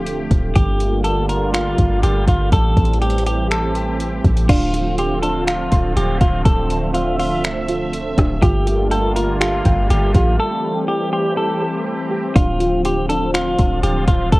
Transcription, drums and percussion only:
0.07 closed hi-hat
0.31 kick, closed hi-hat
0.56 kick, closed hi-hat
0.80 closed hi-hat
1.04 closed hi-hat
1.29 closed hi-hat
1.54 finger snap, closed hi-hat
1.78 kick, closed hi-hat
2.03 closed hi-hat
2.28 kick, closed hi-hat
2.52 kick, closed hi-hat
2.77 kick, closed hi-hat
2.85 closed hi-hat
2.93 closed hi-hat
3.02 closed hi-hat
3.10 closed hi-hat
3.18 closed hi-hat
3.26 closed hi-hat
3.51 finger snap, closed hi-hat
3.75 closed hi-hat
4.00 closed hi-hat
4.24 kick, closed hi-hat
4.37 closed hi-hat
4.49 kick, closed hi-hat, crash
4.74 closed hi-hat
4.98 closed hi-hat
5.23 closed hi-hat
5.47 finger snap, closed hi-hat
5.72 kick, closed hi-hat
5.97 closed hi-hat
6.21 kick, closed hi-hat
6.46 kick, closed hi-hat
6.70 closed hi-hat
6.95 closed hi-hat
7.20 open hi-hat
7.44 finger snap, closed hi-hat
7.68 closed hi-hat
7.93 closed hi-hat
8.18 kick, cross-stick, closed hi-hat
8.42 kick, closed hi-hat
8.67 closed hi-hat
8.91 closed hi-hat
9.16 closed hi-hat
9.41 finger snap, closed hi-hat
9.65 kick, closed hi-hat
9.90 closed hi-hat
10.14 kick, closed hi-hat
12.36 kick, closed hi-hat
12.60 closed hi-hat
12.85 closed hi-hat
13.10 closed hi-hat
13.34 finger snap, closed hi-hat
13.58 kick, closed hi-hat
13.84 closed hi-hat
14.08 kick, closed hi-hat
14.32 kick, closed hi-hat

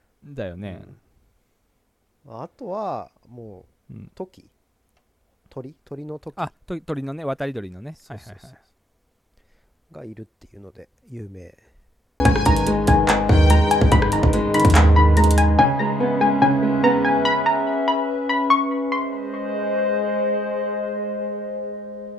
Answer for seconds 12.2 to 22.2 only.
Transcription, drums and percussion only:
12.25 kick, closed hi-hat
12.36 cross-stick
12.45 kick, closed hi-hat, open hi-hat
12.56 closed hi-hat
12.67 closed hi-hat
12.87 kick, closed hi-hat
13.08 clap, closed hi-hat
13.29 kick
13.50 closed hi-hat
13.71 closed hi-hat
13.81 kick
13.92 kick, closed hi-hat
14.02 cross-stick
14.12 closed hi-hat
14.23 kick
14.33 closed hi-hat
14.54 closed hi-hat
14.60 closed hi-hat
14.65 kick, closed hi-hat
14.70 closed hi-hat
14.75 clap, closed hi-hat
15.17 closed hi-hat
15.24 closed hi-hat
15.31 closed hi-hat
15.38 closed hi-hat

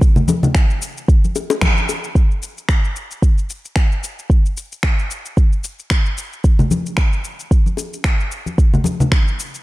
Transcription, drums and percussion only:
0.01 kick, shaker
0.16 low conga, shaker
0.28 high bongo, high conga, shaker
0.43 low conga, shaker
0.55 finger snap, kick, shaker
0.70 shaker
0.82 shaker
0.97 shaker
1.08 kick, shaker
1.24 high conga, shaker
1.36 high bongo, shaker
1.50 high bongo, shaker
1.61 finger snap, kick, high conga, shaker
1.77 shaker
1.89 high bongo, shaker
2.04 shaker
2.15 kick, shaker
2.31 shaker
2.43 shaker
2.58 shaker
2.69 finger snap, kick, shaker
2.85 shaker
2.96 shaker
3.11 shaker
3.22 kick, shaker
3.38 shaker
3.50 shaker
3.65 shaker
3.76 finger snap, kick, shaker
3.92 shaker
4.04 shaker
4.19 shaker
4.30 kick, shaker
4.46 shaker
4.57 shaker
4.72 shaker
4.83 finger snap, kick, shaker
4.99 shaker
5.11 shaker
5.26 shaker
5.37 kick, shaker
5.53 shaker
5.64 shaker
5.79 shaker
5.90 finger snap, kick, shaker
6.06 shaker
6.18 shaker
6.33 shaker
6.44 kick, shaker
6.59 low conga, shaker
6.71 high conga, shaker
6.86 shaker
6.97 finger snap, kick, shaker
7.13 shaker
7.24 shaker
7.40 shaker
7.51 kick, shaker
7.66 high conga, shaker
7.77 high bongo, shaker
7.93 shaker
8.04 finger snap, kick, shaker
8.20 shaker
8.32 shaker
8.46 high conga, shaker
8.58 kick, shaker
8.74 low conga, shaker
8.84 high bongo, high conga, shaker
9.00 low conga, shaker
9.12 finger snap, kick, shaker
9.28 shaker
9.40 shaker
9.55 shaker

